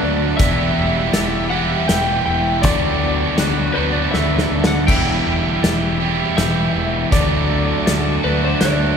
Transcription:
0.00 0.32 D2 loud
0.00 0.38 D3 medium
0.00 0.39 D3 medium
0.00 0.38 F#3 medium
0.00 0.38 A3 medium
0.00 0.40 A3 medium
0.00 0.38 D4 medium
0.00 0.39 D4 medium
0.00 0.37 F#4 loud
0.00 0.37 F#4 medium
0.00 0.39 F#4 medium
0.00 0.36 D5 loud
0.00 0.38 D5 medium
0.00 0.37 A5 medium
0.00 0.39 F#6 medium
0.37 0.69 E1 loud
0.37 2.26 E2 medium
0.37 1.49 E3 loud
0.37 1.53 B3 loud
0.37 1.50 E4 loud
0.37 2.62 G4 medium
0.37 1.46 E5 loud
0.37 2.61 E5 medium
0.37 7.08 B5 medium
0.37 1.14 E6 loud
0.37 kick loud
0.37 closed hi-hat medium
0.41 1.50 G4 loud
0.77 1.07 E1 loud
0.77 1.51 G3 medium
1.13 1.74 E1 loud
1.13 2.64 G4 medium
1.13 1.88 A6 medium
1.13 snare medium
1.13 closed hi-hat medium
1.50 2.63 E3 medium
1.50 2.64 G3 medium
1.50 2.65 B3 medium
1.50 2.62 E4 medium
1.50 2.61 G4 loud
1.50 1.85 F#5 loud
1.88 2.19 E1 loud
1.88 2.64 E3 medium
1.88 2.24 G5 loud
1.88 2.63 G6 medium
1.88 snare medium
1.88 closed hi-hat medium
2.26 2.64 E1 medium
2.26 3.01 B3 medium
2.26 2.64 G5 loud
2.62 3.23 D2 loud
2.62 3.73 D3 medium
2.62 4.13 D3 medium
2.62 3.74 F#3 medium
2.62 3.76 B3 medium
2.62 3.74 D4 loud
2.62 4.86 F#4 medium
2.62 3.71 D5 loud
2.62 4.86 D5 medium
2.62 3.38 D6 loud
2.62 kick loud
2.62 closed hi-hat medium
2.66 3.74 F#4 loud
3.01 4.88 B3 medium
3.38 3.68 D2 medium
3.38 4.88 F#4 medium
3.38 4.13 F#6 medium
3.38 snare loud
3.38 closed hi-hat medium
3.74 4.06 D2 medium
3.74 4.86 F#3 medium
3.74 4.86 B3 medium
3.74 4.86 D4 medium
3.74 4.85 F#4 loud
3.74 3.92 B4 loud
3.74 4.11 C5 medium
3.78 4.87 D3 medium
3.92 4.13 D5 medium
4.11 4.43 D2 medium
4.11 4.88 D3 medium
4.11 4.67 E5 loud
4.11 4.87 E6 medium
4.11 snare medium
4.39 snare medium
4.51 4.90 D2 medium
4.51 4.88 D4 medium
4.64 4.85 F#5 medium
4.64 snare loud
4.87 5.18 E1 loud
4.87 6.75 E2 medium
4.87 5.97 E3 medium
4.87 5.98 B3 medium
4.87 5.98 E4 loud
4.87 7.09 G4 medium
4.87 5.99 G4 loud
4.87 7.09 E5 medium
4.87 6.37 G5 loud
4.87 5.63 E6 loud
4.87 kick loud
4.87 crash loud
4.87 splash medium
5.26 5.56 E1 medium
5.26 5.99 G3 medium
5.63 6.22 E1 medium
5.63 7.12 G4 medium
5.63 6.37 A6 medium
5.63 snare medium
5.63 closed hi-hat medium
6.00 7.11 E3 medium
6.00 7.12 G3 medium
6.00 7.10 B3 medium
6.00 7.10 E4 medium
6.00 7.10 G4 medium
6.37 6.67 E1 loud
6.37 7.11 E3 medium
6.37 7.12 E5 loud
6.37 7.12 G6 medium
6.37 snare medium
6.37 closed hi-hat medium
6.75 7.04 E1 medium
6.75 7.12 B3 medium
7.11 7.71 D2 medium
7.11 8.21 D3 medium
7.11 8.60 D3 medium
7.11 8.21 F#3 loud
7.11 8.22 A3 loud
7.11 8.22 D4 loud
7.11 8.96 F#4 medium
7.11 8.22 F#4 loud
7.11 8.96 D5 medium
7.11 7.82 D5 medium
7.11 8.96 A5 medium
7.11 7.87 D6 loud
7.11 kick loud
7.11 closed hi-hat medium
7.49 8.23 A3 medium
7.86 8.17 D2 medium
7.86 8.96 F#4 medium
7.86 8.61 A6 medium
7.86 snare medium
7.86 closed hi-hat medium
8.23 8.54 D2 medium
8.23 8.96 D3 medium
8.23 8.96 F#3 medium
8.23 8.96 A3 medium
8.23 8.96 D4 medium
8.23 8.96 F#4 medium
8.23 8.41 B4 medium
8.44 8.62 C5 medium
8.60 8.91 D2 loud
8.60 8.96 D3 medium
8.60 8.96 D5 medium
8.60 8.96 F#6 medium
8.60 snare medium
8.60 closed hi-hat medium

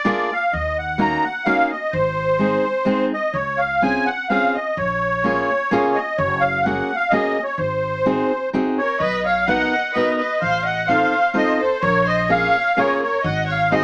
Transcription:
0.00 0.34 D5 loud
0.05 0.30 A#3 medium
0.05 0.29 D4 medium
0.05 0.30 F4 medium
0.05 0.30 G#4 medium
0.33 0.54 F5 medium
0.53 1.14 D#2 loud
0.53 0.78 D#5 medium
0.78 1.01 F#5 medium
0.98 1.23 A#3 medium
0.98 1.23 C#4 medium
0.98 1.24 D#4 medium
0.98 1.24 F#4 medium
0.98 1.25 A#5 medium
1.24 1.47 F#5 medium
1.45 1.70 A#3 medium
1.45 1.70 C#4 medium
1.45 1.71 D#4 medium
1.45 1.71 F#4 medium
1.45 1.71 F5 loud
1.71 1.94 D#5 medium
1.92 2.55 G#1 loud
1.92 3.08 C5 medium
2.39 2.64 G#3 medium
2.39 2.64 C4 soft
2.39 2.65 D#4 medium
2.39 2.65 G#4 medium
2.85 3.11 G#3 medium
2.85 3.12 C4 medium
2.85 3.12 D#4 medium
2.85 3.12 G#4 medium
3.13 3.36 D#5 medium
3.34 3.96 C#2 loud
3.34 3.60 C#5 medium
3.58 3.83 F5 medium
3.82 4.08 C4 medium
3.82 4.08 C#4 medium
3.82 4.08 F4 medium
3.82 4.08 G#4 medium
3.82 4.09 G#5 medium
4.06 4.28 F#5 medium
4.29 4.55 C4 medium
4.29 4.55 C#4 medium
4.29 4.55 F4 medium
4.29 4.56 G#4 medium
4.29 4.56 F5 medium
4.54 4.78 D#5 medium
4.77 5.38 A#1 medium
4.77 5.99 C#5 medium
5.24 5.49 A#3 medium
5.24 5.49 C#4 medium
5.24 5.49 F4 medium
5.24 5.50 G#4 medium
5.71 5.96 A#3 medium
5.71 5.96 C#4 medium
5.71 5.97 F4 medium
5.71 5.97 G#4 loud
5.95 6.18 D#5 medium
6.18 6.79 F#1 loud
6.18 6.43 C#5 medium
6.40 6.65 F5 medium
6.63 6.90 A#3 medium
6.63 6.90 C#4 medium
6.63 6.96 F#5 medium
6.67 6.91 F#4 medium
6.67 6.91 G#4 medium
6.96 7.12 F5 medium
7.10 7.37 A#3 medium
7.10 7.37 C#4 medium
7.10 7.37 F#4 medium
7.10 7.37 G#4 medium
7.10 7.43 D#5 medium
7.44 7.60 C#5 medium
7.58 8.20 G#1 medium
7.58 8.49 C5 medium
8.06 8.31 C4 medium
8.06 8.31 D#4 medium
8.06 8.31 F#4 medium
8.06 8.31 G#4 medium
8.53 8.79 C4 medium
8.53 8.79 D#4 medium
8.53 8.79 F#4 medium
8.53 8.79 G#4 medium
8.78 9.00 A#4 medium
8.78 9.02 C#5 medium
8.98 9.62 B1 medium
8.98 9.24 B4 medium
8.98 9.25 D#5 medium
9.25 9.47 C#5 medium
9.25 9.49 F5 medium
9.46 9.73 B3 medium
9.46 9.73 D#4 medium
9.46 9.73 F#4 medium
9.46 9.73 A#4 medium
9.46 9.92 D#5 medium
9.46 9.96 F#5 medium
9.93 10.20 B3 medium
9.93 10.20 D#4 soft
9.93 10.20 F#4 medium
9.93 10.20 A#4 medium
9.93 10.17 B4 medium
9.93 10.16 D#5 medium
10.17 10.40 B4 medium
10.17 10.41 D#5 medium
10.41 11.03 A1 loud
10.41 10.64 C5 medium
10.41 10.67 F5 medium
10.65 10.87 D#5 medium
10.65 10.89 F#5 medium
10.88 11.13 C4 medium
10.88 11.13 D#4 medium
10.88 11.14 F4 soft
10.88 11.14 A4 medium
10.88 11.32 C5 medium
10.88 11.36 F5 medium
11.34 11.59 C4 medium
11.34 11.59 D#4 medium
11.34 11.59 F4 medium
11.34 11.60 A4 medium
11.34 11.58 C5 medium
11.34 11.61 D#5 medium
11.60 11.81 A4 medium
11.60 11.83 C5 medium
11.82 12.44 A#1 loud
11.82 12.05 A#4 medium
11.82 12.08 C#5 loud
12.05 12.27 C5 medium
12.05 12.31 D#5 medium
12.27 12.54 A#3 medium
12.27 12.54 C#4 medium
12.27 12.55 F4 medium
12.27 12.55 G#4 medium
12.27 12.73 C#5 medium
12.27 12.79 F5 medium
12.77 13.02 A#3 medium
12.77 13.02 C#4 medium
12.77 13.02 F4 medium
12.77 13.02 G#4 medium
12.77 13.00 A#4 medium
12.77 13.01 C#5 medium
13.00 13.22 A#4 medium
13.00 13.26 C#5 medium
13.23 13.84 G#1 loud
13.23 13.47 D#5 medium
13.23 13.51 F#5 medium
13.48 13.70 C#5 medium
13.48 13.74 F5 medium
13.72 13.84 C4 medium
13.72 13.84 D#4 medium
13.72 13.84 F#4 medium
13.72 13.84 G#4 medium
13.72 13.84 C5 medium
13.72 13.84 D#5 loud

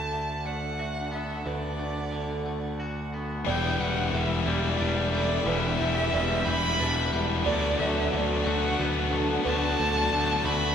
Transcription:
0.00 1.42 D2 medium
0.00 0.10 D3 medium
0.00 3.42 D3 medium
0.00 0.44 A3 medium
0.00 1.11 D4 medium
0.00 3.42 D4 medium
0.00 3.42 A4 medium
0.00 0.12 D5 medium
0.00 3.42 F#5 medium
0.00 0.47 A5 loud
0.11 1.44 D3 medium
0.11 0.46 E5 medium
0.45 1.78 A3 medium
0.45 0.79 D5 medium
0.45 1.15 F#5 medium
0.79 2.46 F#4 medium
0.79 1.46 E5 medium
1.12 2.79 B3 medium
1.12 1.49 E5 medium
1.45 3.42 D2 medium
1.45 2.11 D3 medium
1.45 2.13 B4 medium
1.45 2.80 D5 medium
1.79 2.45 A3 medium
2.12 3.46 D3 medium
2.46 3.46 A3 medium
2.80 3.46 F#4 medium
3.14 3.47 B3 medium
3.45 3.76 E1 loud
3.45 5.13 E2 medium
3.45 4.49 E3 loud
3.45 7.41 E3 medium
3.45 4.47 G3 loud
3.45 4.47 B3 medium
3.45 10.75 D4 medium
3.45 4.45 E4 loud
3.45 7.42 G4 medium
3.45 4.13 D5 loud
3.45 7.42 E5 medium
3.45 3.82 G5 loud
3.80 4.09 E1 medium
3.80 4.45 G3 medium
3.80 4.15 F#5 medium
4.13 4.42 E1 medium
4.13 5.80 E3 medium
4.13 4.48 E5 medium
4.46 4.75 E1 loud
4.46 5.45 E3 medium
4.46 5.12 G3 medium
4.46 5.45 G3 medium
4.46 5.48 B3 medium
4.46 5.44 E4 medium
4.46 5.12 D5 loud
4.80 5.38 E1 medium
4.80 6.79 D4 medium
5.12 5.79 G3 medium
5.12 5.47 A4 medium
5.12 5.47 D5 loud
5.46 5.75 E1 loud
5.46 7.13 E2 medium
5.46 6.44 E3 loud
5.46 6.45 G3 loud
5.46 6.47 B3 loud
5.46 6.45 E4 loud
5.46 6.13 B4 loud
5.46 6.47 E5 loud
5.79 6.09 E1 medium
5.79 6.45 G3 medium
6.13 6.42 E1 loud
6.13 7.45 E3 medium
6.13 6.80 D5 medium
6.46 6.76 E1 loud
6.46 7.45 E3 medium
6.46 7.11 G3 medium
6.46 7.45 G3 medium
6.46 7.47 B3 medium
6.46 7.44 E4 medium
6.46 7.21 B5 loud
6.79 7.09 E1 loud
6.79 8.79 D4 medium
6.79 7.46 B4 medium
7.12 7.42 E1 medium
7.12 7.46 G3 medium
7.44 7.75 D2 loud
7.44 10.75 D3 medium
7.44 8.11 D3 medium
7.44 8.47 D3 medium
7.44 8.46 F#3 loud
7.44 8.45 B3 medium
7.44 8.43 F#4 loud
7.44 10.75 A4 medium
7.44 7.81 D5 loud
7.44 8.12 D5 loud
7.44 10.75 F#5 medium
7.79 8.08 D2 loud
7.79 8.45 A3 medium
7.79 8.14 E5 medium
8.12 8.42 D2 loud
8.12 9.44 D3 medium
8.12 8.48 D5 medium
8.44 8.75 D2 loud
8.44 9.43 D3 medium
8.44 9.43 F#3 medium
8.44 9.11 A3 medium
8.44 9.46 B3 medium
8.44 9.42 F#4 medium
8.44 9.12 F#5 loud
8.80 9.37 D2 medium
8.80 10.48 B3 medium
9.11 9.78 A3 medium
9.11 9.45 A4 medium
9.44 9.75 D2 loud
9.44 10.42 D3 medium
9.44 10.11 D3 medium
9.44 10.43 F#3 loud
9.44 10.44 B3 loud
9.44 10.42 F#4 loud
9.44 10.11 B4 loud
9.44 10.47 A5 loud
9.79 10.08 D2 medium
9.79 10.44 A3 medium
10.12 10.41 D2 medium
10.12 10.75 D3 medium
10.12 10.75 D5 medium
10.44 10.73 D2 loud
10.44 10.75 D3 medium
10.44 10.75 F#3 medium
10.44 10.75 A3 medium
10.44 10.75 B3 medium
10.44 10.75 F#4 medium
10.44 10.75 B5 loud

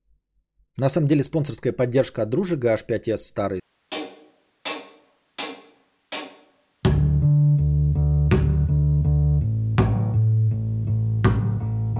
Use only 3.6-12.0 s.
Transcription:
3.92 closed hi-hat medium
4.65 closed hi-hat medium
5.38 closed hi-hat soft
6.12 closed hi-hat soft
6.85 7.17 D2 medium
6.85 kick medium
7.22 7.54 D3 medium
7.58 7.90 D2 medium
7.95 8.27 D2 medium
8.31 8.64 D2 medium
8.31 kick medium
8.68 9.01 D2 medium
9.04 9.37 D2 medium
9.41 9.73 A1 medium
9.78 10.10 A1 medium
9.78 kick loud
10.14 10.46 A2 medium
10.51 10.83 A1 medium
10.87 11.20 A1 medium
11.24 11.57 A1 medium
11.24 kick loud
11.60 11.93 A1 medium
11.96 12.00 A1 medium

